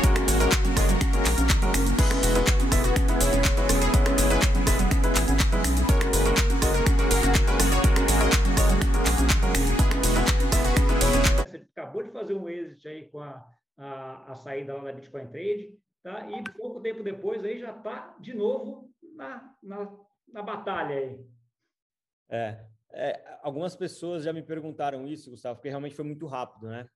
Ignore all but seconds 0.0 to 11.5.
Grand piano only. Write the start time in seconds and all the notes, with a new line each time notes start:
0.03 G#3 C#4 F#4 A#4
0.40 G#3 C#4 F#4 A#4
0.77 G#3 C#4 F#4 D#5
1.13 G#3 C#4 F#4 A#4
1.62 G#3 C#4 F#4 A#4
1.99 G#3 B3 E4 B4
2.35 G#3 B3 E4 B4
2.72 G#3 B3 E4 E5
3.09 G#3 B3 E4 B4
3.57 G#3 B3 E4 B4
3.94 G#3 B3 E4 B4
4.30 G#3 B3 E4 B4
4.67 G#3 B3 E4 E5
5.04 G#3 B3 E4 B4
5.52 G#3 B3 E4 B4
5.89 G#3 C#4 F#4 A#4
6.26 G#3 C#4 F#4 A#4
6.62 G#3 C#4 F#4 D#5
6.99 G#3 C#4 F#4 A#4
7.47 G#3 C#4 F#4 A#4
7.84 G#3 C#4 F#4 A#4
8.21 G#3 C#4 F#4 A#4
8.57 G#3 C#4 F#4 D#5
8.94 G#3 C#4 F#4 A#4
9.43 G#3 C#4 F#4 A#4
9.79 G#3 B3 E4 B4
10.16 G#3 B3 E4 B4
10.52 G#3 B3 E4 E5
10.89 G#3 B3 E4 B4
11.38 G#3 B3 E4 B4